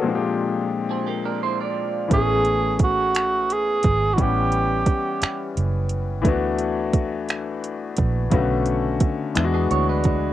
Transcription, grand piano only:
<<
  \new Staff \with { instrumentName = "Grand piano" } { \time 6/8 \key a \major \tempo 4. = 58 a'16 r2 r8. | r2. | r2. | r2. |
r2. | }
  \new Staff \with { instrumentName = "Grand piano" } { \time 6/8 \key a \major <bes, f aes c' d' fis' g'>2. | <e a b cis' gis'>2. | <e g b cis' fis''>2. | <e a b d' fis'>2. |
<cis d a b cis' fis'>4. <e gis b d' e' fis'>4. | }
>>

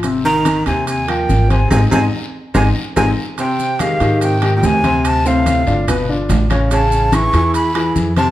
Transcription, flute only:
\new Staff \with { instrumentName = "Flute" } { \time 4/4 \key aes \major \tempo 4 = 144 r8 bes''4 aes''8 aes''8 g''4 aes''8 | aes''8 aes''8 r4 aes''8 r8 aes''8 r8 | g''4 f''4 \tuplet 3/2 { g''4~ g''16 g''16 } aes''4 | a''8 f''4. r2 |
a''4 cis'''4 b''4 r8 a''8 | }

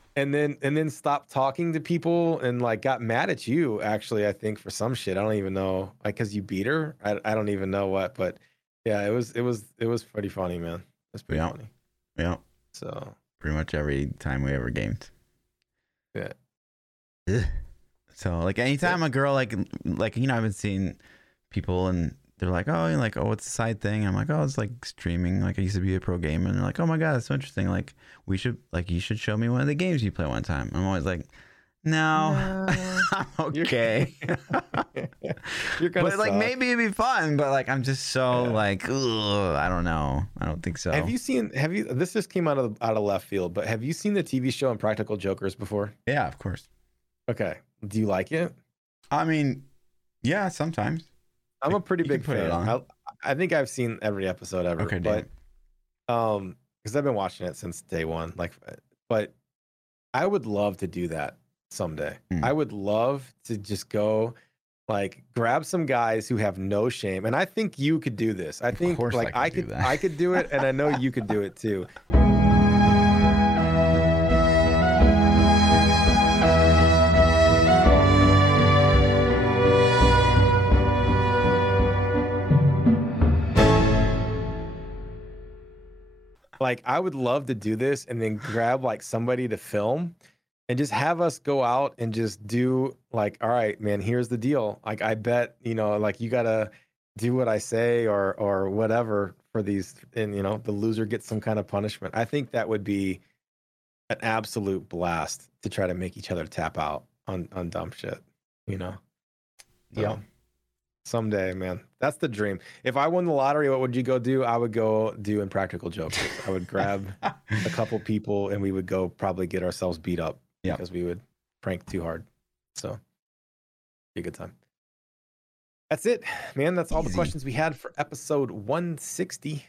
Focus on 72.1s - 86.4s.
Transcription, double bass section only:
\new Staff \with { instrumentName = "Double bass section" } { \clef bass \time 4/4 \key e \mixolydian \tempo 4 = 84 e,4 e,4 e,4 e,4 | e,4 e,4 e,4 e,4 | g,4 g,4 g,4 g,4 | g,4 g,4 g,4 g,4 |
a,,8 r2. r8 | }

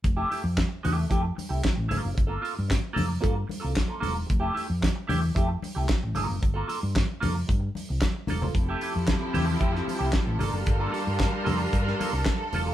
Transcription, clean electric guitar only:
\new Staff \with { instrumentName = "Clean electric guitar" } { \time 4/4 \key f \major \tempo 4 = 113 r16 <a e' g'>16 <a e' g'>16 r8. <a e' g'>8 <a e' g'>16 r8 <a e' g'>16 r8 <bes f' a'>8 | r16 <bes f' a'>16 <bes f' a'>16 r8. <bes f' a'>16 r16 <bes f' a'>16 r8 <bes f' a'>16 r16 <bes f' a'>16 <bes f' a'>16 r16 | r16 <a e' g'>16 <a e' g'>16 r8. <a e' g'>16 r16 <a e' g'>16 r8 <a e' g'>16 r8 <bes f' a'>8 | r16 <bes f' a'>16 <bes f' a'>16 r8. <bes f' a'>16 r4. r16 <bes f' a'>16 <bes f' a'>16 |
r16 <a e' g'>16 <a e' g'>16 r8. <a e' g'>16 r16 <a e' g'>16 r8 <a e' g'>16 r8 <bes f' a'>16 r16 | r16 <bes f' a'>16 <bes f' a'>16 r8. <bes f' a'>16 r8. <bes f' a'>16 r8. <bes f' a'>16 <bes f' a'>16 | }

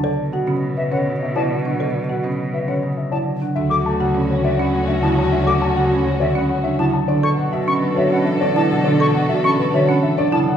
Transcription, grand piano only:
\new Staff \with { instrumentName = "Grand piano" } { \time 3/4 \key d \major \tempo 4 = 102 d''16 r16 fis''16 r8 b'16 cis''16 r16 e''16 d''16 r16 fis''16 | d''16 r16 fis''16 r8 b'16 cis''16 r16 e''16 d''16 r16 fis''16 | e''16 r16 a''16 fis''16 r16 cis''16 d''16 r16 fis''16 e''16 r16 a''16 | e''16 r16 a''16 fis''16 r16 cis''16 d''16 r16 fis''16 e''16 r16 a''16 |
d''16 r16 fis''16 e''16 r16 b'16 cis''16 r16 e''16 d''16 r16 fis''16 | d''16 r16 fis''16 e''16 r16 b'16 cis''16 r16 e''16 d''16 r16 fis''16 | }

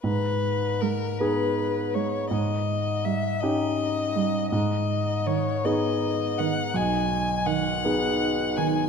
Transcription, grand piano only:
\new Staff \with { instrumentName = "Grand piano" } { \time 6/8 \key gis \minor \tempo 4. = 54 gis,4. <b dis' gis'>4. | gis,4. <cis' dis' g'>4. | gis,4. <b dis' gis'>4. | b,,4. <b dis' gis'>4. | }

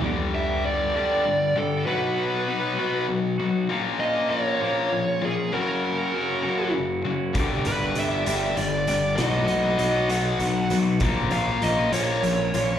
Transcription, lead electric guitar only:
\new Staff \with { instrumentName = "Lead electric guitar" } { \time 6/8 \key g \major \tempo 4. = 66 r8 e''8 d''4. a'8 | b'2 r4 | r8 dis''8 cis''4. gis'8 | ais'2 r4 |
r8 b'8 e''4 d''8 d''8 | dis''8 dis''8 dis''8 fis''4 r8 | r8 eis''8 dis''8 cis''4. | }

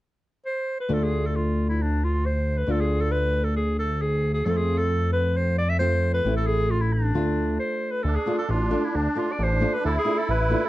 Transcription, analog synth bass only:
\new Staff \with { instrumentName = "Analog synth bass" } { \clef bass \time 2/4 \tempo 4 = 134 r2 | d,2~ | d,2 | d,2~ |
d,2 | f,2~ | f,2 | a,,2 |
d,4 r4 | d,8 r8 a,,4 | d,8 r8 a,,4 | d,8 r8 a,,4 | }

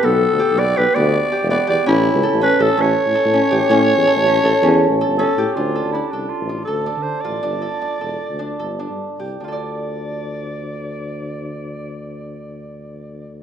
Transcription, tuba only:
\new Staff \with { instrumentName = "Tuba" } { \clef bass \time 5/4 \key d \dorian \tempo 4 = 160 b,,8. d,16 r16 b,,8. b,,16 r16 d,8. r8 e,,8 r16 e,16 r16 | a,,8. cis,16 r16 a,,8 r16 a,,16 r16 a,,8 r16 a,16 r16 a,8 r16 a,,16 r16 | a,8. e,16 r16 a,,8. a,,16 r16 e,8. a,,8 g,,8 r16 a,16 r16 | d,8. d,8 r16 c,8 r16 a,,8. d,8. d8 r16 a,,8 |
g,,8. r8. e,,8 r16 d,8. g,,8. g,8 r16 c,8 | d,1~ d,4~ | d,1~ d,4 | }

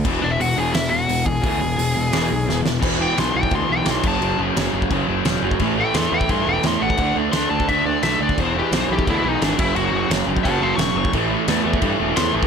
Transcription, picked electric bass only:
\new Staff \with { instrumentName = "Picked electric bass" } { \clef bass \time 4/4 \key e \mixolydian \tempo 4 = 173 e,,8 e,,8 e,,8 e,,8 e,,4 e,,8 e,,8 | d,8 e,,8 e,,8 e,,8 e,,8 b,,8 e,,8 e,,8 | e,,4 b,,8 b,,8 d,8 b,,8 b,,8 fis,,8 | fis,,8 fis,,8 fis,,8 fis,,8 fis,,8 fis,,8 e,,8 fis,,8 |
a,,4 e,8 e,8 g,8 e,,8 e,8 a,,8 | d,8 d,8 d,8 d,8 d,8 d,8 b,,8 d,8 | e,,4 b,,8 b,,8 d,8 b,,8 gis,,8 fis,,8 | fis,,8 fis,,8 fis,,8 fis,,8 fis,,8 fis,,8 e,,8 fis,,8 |
a,,4 e,8 e,8 g,8 e,,8 e,8 a,,8 | }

